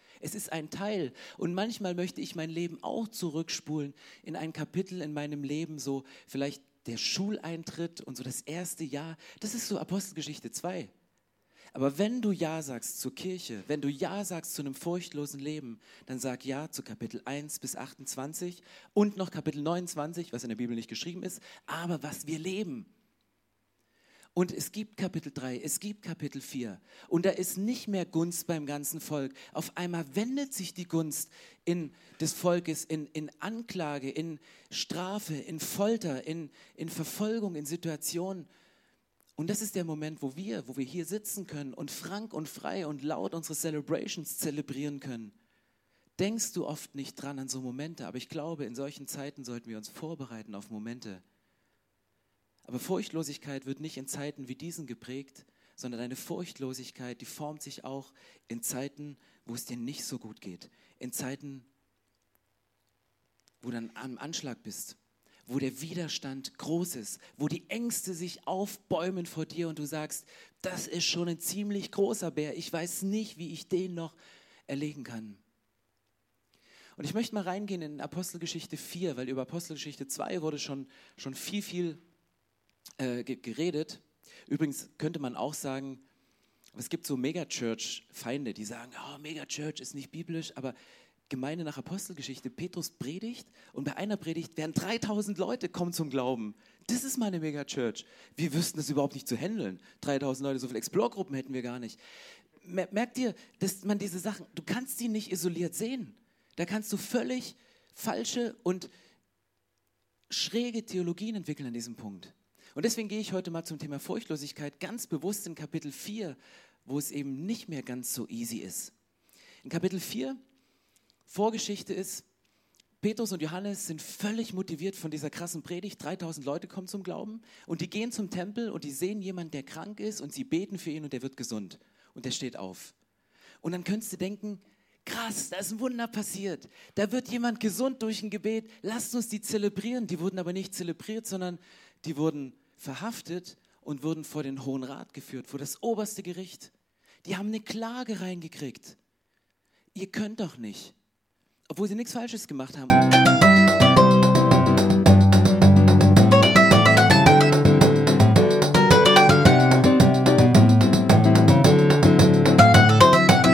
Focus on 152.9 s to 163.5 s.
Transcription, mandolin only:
153.11 153.25 G5 medium
153.11 153.14 A5 medium
153.26 153.39 F5 medium
153.42 153.84 E5 medium
153.82 153.95 D5 medium
153.97 154.75 C5 medium
156.32 156.42 C#5 medium
156.43 156.56 D5 medium
156.56 156.70 E5 medium
156.72 156.85 D5 medium
156.85 156.97 E5 medium
156.97 157.10 F#5 medium
157.11 157.25 A5 medium
157.26 157.39 G5 medium
157.41 157.48 E5 medium
158.74 158.89 A#4 medium
158.91 159.04 B4 medium
159.06 159.18 D5 medium
159.16 159.29 G5 medium
159.29 159.44 F5 medium
159.46 161.06 F#5 medium
162.59 162.73 F5 medium
162.74 162.88 F#5 medium
162.89 163.00 A4 medium
163.01 163.14 C5 medium
163.13 163.28 E5 medium
163.29 163.42 F#5 medium
163.44 163.53 E5 medium

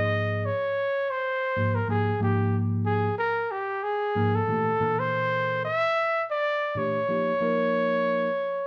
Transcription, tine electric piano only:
0.00 0.48 G#2 medium
0.00 0.48 F3 medium
0.00 0.48 A#3 medium
0.00 0.48 D#4 medium
0.00 0.49 G#4 medium
1.56 1.78 G#2 medium
1.56 1.79 F3 medium
1.56 1.79 A#3 medium
1.56 1.79 D#4 medium
1.56 1.79 G4 medium
1.88 2.10 G#2 medium
1.88 2.10 F3 medium
1.88 2.11 A#3 medium
1.88 2.11 D#4 medium
1.88 2.11 G4 medium
2.20 3.07 G#2 medium
2.20 3.07 F3 medium
2.20 3.07 A#3 medium
2.20 3.08 D#4 medium
2.20 3.08 G4 medium
4.15 4.38 G#2 medium
4.15 4.38 F3 medium
4.15 4.38 A#3 medium
4.15 4.38 D#4 medium
4.15 4.39 A#4 medium
4.48 4.70 A#2 medium
4.48 4.71 E3 medium
4.48 4.71 A3 medium
4.48 4.71 D4 medium
4.48 4.71 G4 medium
4.80 5.67 A#2 medium
4.80 5.67 E3 medium
4.80 5.67 D4 medium
4.80 5.67 A4 medium
4.80 5.68 A#4 medium
6.75 6.98 A#2 medium
6.75 6.98 E3 medium
6.75 6.98 A3 medium
6.75 6.98 D4 soft
6.75 6.99 G4 medium
7.08 7.31 F3 medium
7.08 7.31 A#3 medium
7.08 7.31 D#4 medium
7.08 7.32 G4 medium
7.41 8.27 F3 medium
7.41 8.27 A#3 medium
7.41 8.28 D#4 medium
7.41 8.28 A#4 medium

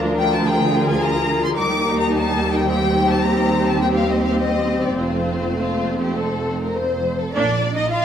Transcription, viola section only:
0.00 1.53 F3 medium
0.00 0.43 D4 medium
0.46 1.53 F4 soft
1.58 4.94 G3 medium
1.58 2.65 D#4 medium
2.69 7.09 C4 medium
4.98 7.09 A3 soft
7.35 7.61 A#3 soft
7.35 7.61 D4 medium

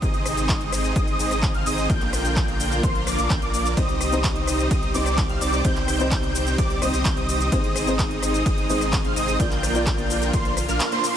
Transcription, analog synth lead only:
0.02 0.93 D#6 medium
0.96 1.17 D#6 loud
1.19 1.52 D#6 medium
1.54 1.63 F6 medium
1.66 1.87 D#6 loud
1.90 2.81 G6 loud
2.83 3.04 C6 loud
3.07 3.17 D6 loud
3.19 3.29 D6 medium
3.30 3.40 G6 medium
3.42 3.74 D6 medium
3.77 4.68 D#6 loud
4.71 4.92 D#6 medium
4.94 5.27 D6 medium
5.29 5.38 F6 medium
5.41 5.62 D6 loud
5.65 6.56 G6 loud
6.58 6.79 D6 loud
6.82 6.92 D#6 medium
6.94 7.04 D#6 medium
7.05 7.15 G6 medium
7.17 7.49 D#6 medium
7.52 8.43 D#6 loud
8.46 8.67 D#6 loud
8.69 9.02 D#6 medium
9.04 9.13 F6 medium
9.16 9.37 D#6 loud
9.40 10.31 G6 loud
10.33 10.54 C6 loud
10.69 10.85 F6 medium
10.92 11.17 C6 loud

